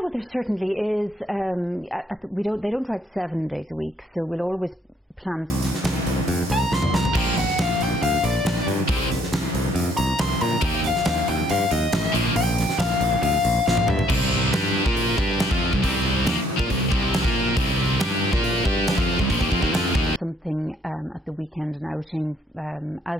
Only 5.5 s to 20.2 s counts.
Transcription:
Already playing: C2
5.62 snare, open hi-hat
5.74 snare
5.84 C2, snare, open hi-hat
6.06 C2, open hi-hat
6.28 F2, open hi-hat
6.50 C2 A#5, open hi-hat
6.72 C2 C6, snare
6.82 mid tom
6.94 C2 A#5, snare
7.05 floor tom
7.15 A#1 A#2 F3 A#3 G5, kick, crash
7.37 F#5, snare, open hi-hat
7.49 snare
7.58 A#1 F5, snare, open hi-hat
7.80 A#1 G5, open hi-hat
8.02 D2 F5, open hi-hat
8.23 A#1 D5, open hi-hat
8.45 A#1, snare, open hi-hat
8.67 G2, open hi-hat
8.88 C2 C3 G3 C4, kick, open hi-hat
9.12 snare, open hi-hat
9.23 snare
9.32 C2, snare, open hi-hat
9.54 C2, open hi-hat
9.75 F2, open hi-hat
9.97 C2 A#5, open hi-hat
10.19 C2 C6, snare, open hi-hat
10.41 A#2 A#5, open hi-hat
10.61 D#2 D#3 A#3 D#4 G5, kick, open hi-hat
10.84 F5, snare, open hi-hat
10.96 snare
11.05 D#2 F5, snare, open hi-hat
11.28 D#2 G5, open hi-hat
11.50 G2 F5, open hi-hat
11.71 D#2 D#5, open hi-hat
11.92 A1, snare, open hi-hat
12.12 A#1 A#2 F3 A#3, open hi-hat
12.36 A#1 G5, open hi-hat
12.58 snare, open hi-hat
12.69 snare
12.78 A#1 F5, snare, open hi-hat
13.01 A#1, open hi-hat
13.22 D2 F5, open hi-hat
13.45 A#1, open hi-hat
13.67 A#1 F5, snare
13.77 high tom
13.87 G2 E5, mid tom
13.99 floor tom
14.08 C2 C3 G3 C4, kick, crash
14.52 G2 G3 D4 G4, snare, open hi-hat
14.85 A#2 A#3 F4 A#4, kick
14.97 open hi-hat
15.18 G2 G3 D4 G4, kick
15.40 snare, open hi-hat
15.50 F2 F3 C4 F4, kick
15.72 C2 C3 G3, kick
15.83 C2 C3 G3 C4, kick, open hi-hat
16.25 D#2 D#3 A#3, snare, open hi-hat
16.36 muted picked electric bass stroke, muted distorted electric guitar stroke
16.56 A#2 A#3 F4, kick
16.67 C2 C3 G3, kick, open hi-hat
16.88 C2 C3 G3 C4, kick
17.14 snare, open hi-hat
17.23 A#2 A#3 F4 A#4, kick
17.55 C2 C3 G3 C4, kick, open hi-hat
18.00 G2 G3 D4 G4, snare, open hi-hat
18.32 A#2 A#3 F4 A#4, kick
18.44 open hi-hat
18.64 G2 G3 D4 G4, kick
18.87 snare, open hi-hat
18.97 F2 F3 C4 F4, kick
19.19 C2 C3 G3, kick
19.30 A#1 A#2 F3, kick, open hi-hat
19.40 D#2 D#3 A#3, kick
19.51 F2 F3 C4, kick
19.62 D#2 D#3 A#3, kick
19.73 F2 F3 C4 F4, snare, open hi-hat
19.94 D#2 D#3 A#3 D#4, kick

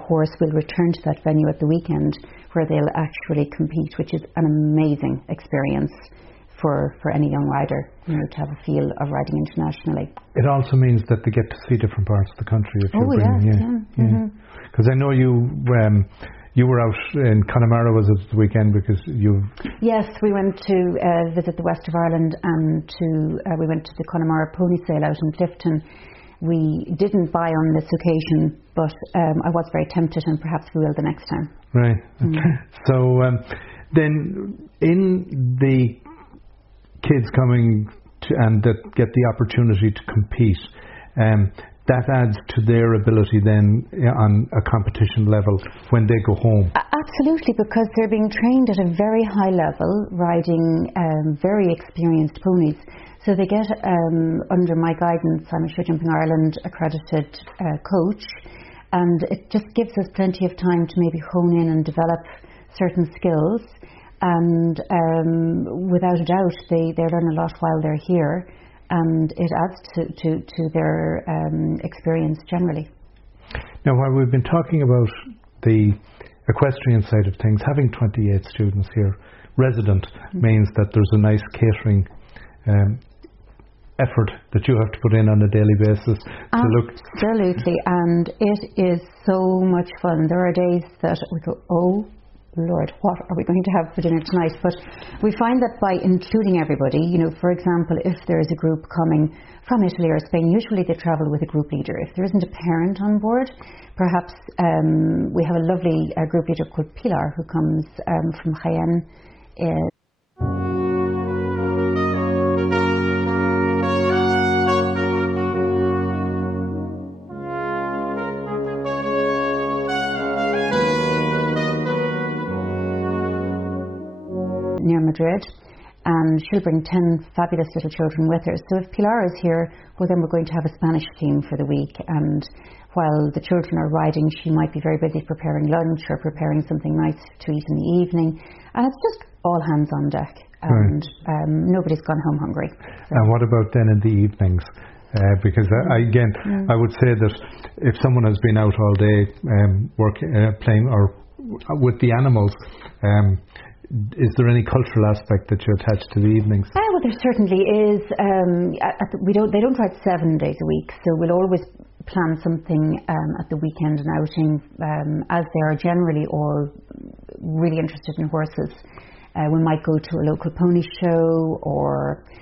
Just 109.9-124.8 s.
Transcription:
110.39 F#2 C#3 A#3 C#4 F#4
111.27 B4
111.56 C#3 A#3 C#4 F#4 A#4
111.76 A#4
111.96 D#5
112.13 C#3 A#3 C#4 F#4 C#5
112.57 A#4
112.69 C#3 A#3 C#4 F#4 A#4
113.26 C#3 A#3 C#4 F#4 A#4
113.82 C#3 A#3 C#4 F#4 C#5
114.10 F#5
114.67 C#5
114.95 C#3 A#3 C#4 F#4 A#4
115.16 A#4
115.35 F#4
115.52 F#2 C#3 A#3 C#4 F#4
116.12 D#4
116.42 C#4
116.70 D#4
117.01 C#4
117.31 C#2 C#3 G#3 C#4 F4 G#4
118.16 A#4
118.46 C#3 G#3 C#4 G#4
118.65 G#4
118.84 C#5
119.03 C#3 G#3 C#4 G#4 C#5
119.87 F#5
120.14 C#3 G#3 C#4 G#4 F5
120.35 F5
120.53 G#5
120.71 D#2 F#3 B3 D#4 B4
121.56 D#5
121.85 F#3 B3 D#4 B4
122.46 F#2 F#3 G#3 A#3 C#4 F#4
123.09 A#3
123.39 B3
123.68 C#4
123.99 D#4
124.29 F#1 F#3 A#4 C#5

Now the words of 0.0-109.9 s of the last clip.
horse, we'll return to that venue at the weekend where they'll actually compete, which is an amazing experience for, for any young rider, you know, to have a feel of riding internationally. it also means that they get to see different parts of the country if you're Oh, bringing yes, yeah, yeah, mhm. Because I know you um, you were out in Connemara, was it the weekend? Because you. Yes, we went to uh, visit the west of Ireland and to uh, we went to the Connemara pony sale out in Clifden. We didn't buy on this occasion, but um, I was very tempted, and perhaps we will the next time. Right. Mm. So um, then, in the kids coming to, and that get the opportunity to compete. Um, that adds to their ability then on a competition level when they go home. Absolutely, because they're being trained at a very high level, riding um, very experienced ponies. So they get, um, under my guidance, I'm a Show Jumping Ireland accredited uh, coach, and it just gives us plenty of time to maybe hone in and develop certain skills. And um, without a doubt, they, they learn a lot while they're here and it adds to, to, to their um, experience generally. Now, while we've been talking about the equestrian side of things, having 28 students here, resident, mm-hmm. means that there's a nice catering um, effort that you have to put in on a daily basis to look. Absolutely, and it is so much fun. There are days that we go, oh Lord, what are we going to have for dinner tonight? But we find that by including everybody, you know, for example, if there is a group coming from Italy or Spain, usually they travel with a group leader. If there isn't a parent on board, perhaps um, we have a lovely uh, group leader called Pilar who comes um, from Jaén uh,